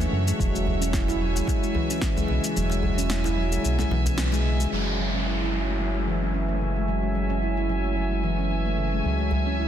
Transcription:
0.00 0.40 D3 medium
0.00 0.11 A3 loud
0.00 5.68 F#4 medium
0.00 1.79 C#5 medium
0.00 9.68 E5 medium
0.00 djembe slap soft
0.00 shaker soft
0.12 0.32 F#2 medium
0.12 0.26 C#3 medium
0.28 0.39 G#3 medium
0.28 shaker medium
0.39 1.42 E1 loud
0.39 4.72 E3 medium
0.39 0.53 F#3 loud
0.39 kick loud
0.39 shaker soft
0.55 0.62 G#3 medium
0.55 djembe tone soft
0.55 shaker soft
0.66 0.80 F#3 medium
0.66 djembe bass medium
0.81 0.92 C#4 loud
0.81 shaker medium
0.93 1.07 E4 medium
0.93 kick loud
0.93 snare medium
0.93 shaker medium
1.08 1.20 E4 loud
1.08 djembe tone medium
1.08 shaker soft
1.20 1.34 F#3 loud
1.20 9.68 G#5 medium
1.35 1.47 G#3 medium
1.35 djembe tone medium
1.35 shaker medium
1.47 1.61 F#3 medium
1.47 kick medium
1.47 djembe slap medium
1.47 shaker medium
1.63 1.70 G#3 medium
1.63 shaker soft
1.75 1.88 E3 medium
1.75 djembe bass medium
1.90 2.01 C#4 medium
1.90 shaker medium
2.02 kick loud
2.02 snare medium
2.02 shaker medium
2.17 2.28 G#3 medium
2.17 djembe bass medium
2.17 shaker soft
2.28 2.40 B1 medium
2.28 2.42 C#3 medium
2.28 djembe slap soft
2.44 2.55 G#3 medium
2.44 shaker medium
2.56 3.59 E1 loud
2.56 2.69 F#3 loud
2.56 shaker soft
2.69 2.78 G#3 medium
2.69 djembe slap medium
2.69 djembe tone soft
2.69 shaker soft
2.83 2.96 F#3 medium
2.83 djembe bass medium
2.98 3.09 C#4 loud
2.98 shaker medium
3.10 3.23 E4 medium
3.10 snare loud
3.10 shaker soft
3.24 3.36 E4 loud
3.24 djembe slap medium
3.24 djembe tone medium
3.24 shaker soft
3.36 3.50 F#3 loud
3.51 3.62 G#3 medium
3.51 djembe tone medium
3.51 shaker medium
3.63 3.84 B1 medium
3.63 3.77 F#3 medium
3.63 shaker medium
3.78 3.86 G#3 medium
3.78 snare soft
3.78 djembe bass medium
3.78 shaker soft
3.91 4.66 B1 loud
3.91 4.04 E3 loud
3.91 djembe slap medium
4.05 4.16 C#4 medium
4.05 djembe bass medium
4.05 shaker medium
4.17 4.31 C#4 medium
4.17 snare loud
4.17 shaker medium
4.32 4.44 G#3 loud
4.32 djembe slap medium
4.32 shaker soft
4.45 4.58 C#3 medium
4.59 4.71 G#3 medium
4.59 shaker medium
4.72 9.02 F#1 medium
4.72 4.85 F#3 medium
4.72 9.05 F#3 medium
4.72 downlifter medium
4.86 4.94 G#3 medium
4.93 9.68 C#4 medium
4.99 5.12 F#3 medium
5.14 5.25 C#4 medium
5.26 5.39 E4 medium
5.41 5.52 E4 medium
5.53 5.66 F#3 medium
5.67 5.79 A3 medium
5.80 5.93 F#3 medium
5.95 6.02 G#3 medium
6.07 6.20 E3 medium
6.22 6.33 C#4 medium
6.34 6.47 C#4 medium
6.49 6.60 A3 medium
6.61 6.75 C#3 medium
6.76 6.88 G#3 medium
6.88 7.01 F#3 medium
7.03 7.10 G#3 medium
7.15 7.28 F#3 medium
7.30 7.41 C#4 medium
7.42 7.56 E4 medium
7.57 7.68 E4 medium
7.69 7.83 F#3 medium
7.84 7.95 A3 medium
7.97 8.10 F#3 medium
8.11 8.18 G#3 medium
8.24 8.37 E3 medium
8.39 8.50 C#4 medium
8.51 8.64 C#4 medium
8.66 8.77 A3 medium
8.78 8.91 C#3 medium
8.93 9.04 G#3 medium
9.05 9.68 C#2 medium
9.05 9.68 C#3 medium
9.05 9.18 F#3 medium
9.19 9.27 G#3 medium
9.19 djembe tone soft
9.31 9.45 F#3 medium
9.31 djembe bass medium
9.47 9.58 C#4 medium
9.59 9.68 E4 medium
9.59 9.68 B4 medium

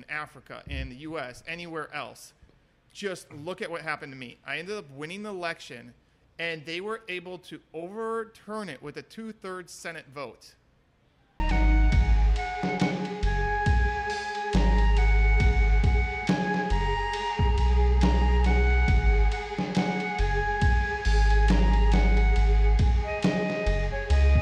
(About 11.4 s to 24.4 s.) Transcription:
11.40 11.51 D#1 medium
11.40 11.95 D#4 medium
11.40 11.52 A#5 loud
11.49 11.88 G#1 loud
11.49 12.12 F#5 loud
11.49 snare soft
11.49 ride medium
11.92 12.32 G#1 loud
11.92 24.42 G#4 medium
11.92 kick loud
11.92 ride medium
12.36 12.77 F#5 medium
12.36 ride medium
12.63 snare medium
12.80 12.90 F#5 loud
12.80 snare loud
12.80 ride medium
13.05 ride soft
13.23 13.45 F#1 loud
13.23 14.50 G#5 loud
13.23 ride medium
13.66 kick loud
13.66 ride medium
14.10 open hi-hat medium
14.35 ride soft
14.53 15.37 G#1 medium
14.53 14.99 A#5 loud
14.53 snare loud
14.53 ride medium
14.78 ride soft
14.97 15.84 F#5 loud
14.97 ride medium
15.40 15.79 G#1 loud
15.40 kick loud
15.40 ride medium
15.84 16.30 F#5 medium
15.84 kick loud
15.84 ride medium
16.27 16.71 G#5 loud
16.27 snare loud
16.27 ride medium
16.54 snare soft
16.70 16.93 F#1 medium
16.70 17.73 A#5 loud
16.70 ride medium
17.13 ride medium
17.39 kick medium
17.58 18.85 B1 medium
17.58 ride medium
18.01 18.42 A#5 loud
18.01 snare loud
18.01 ride medium
18.44 19.28 F#5 loud
18.44 snare soft
18.44 ride medium
18.88 19.27 G#1 loud
18.88 kick loud
18.88 ride medium
19.32 19.42 F#5 medium
19.32 ride medium
19.58 snare medium
19.75 20.21 F#5 loud
19.75 snare loud
19.75 ride medium
20.00 ride soft
20.19 20.41 F#1 loud
20.19 21.52 G#5 loud
20.19 ride medium
20.61 kick loud
20.61 ride loud
21.05 22.33 G#1 medium
21.05 open hi-hat medium
21.30 ride soft
21.48 21.94 A#5 loud
21.48 snare loud
21.48 ride medium
21.73 ride soft
21.92 22.75 F#5 loud
21.92 snare loud
21.92 ride medium
22.17 ride soft
22.36 22.75 G#1 loud
22.36 ride medium
22.79 kick loud
22.79 ride medium
23.05 23.22 D#5 medium
23.23 23.88 D#5 medium
23.23 snare loud
23.23 ride medium
23.50 snare soft
23.66 23.88 F#1 loud
23.66 ride medium
23.92 24.09 C#5 medium
24.10 24.42 C#2 loud
24.10 24.42 D#5 loud
24.10 ride loud
24.35 kick medium

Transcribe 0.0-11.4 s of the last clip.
Africa, in the U.S., anywhere else, just look at what happened to me. I ended up winning the election, and they were able to overturn it with a two-thirds Senate vote.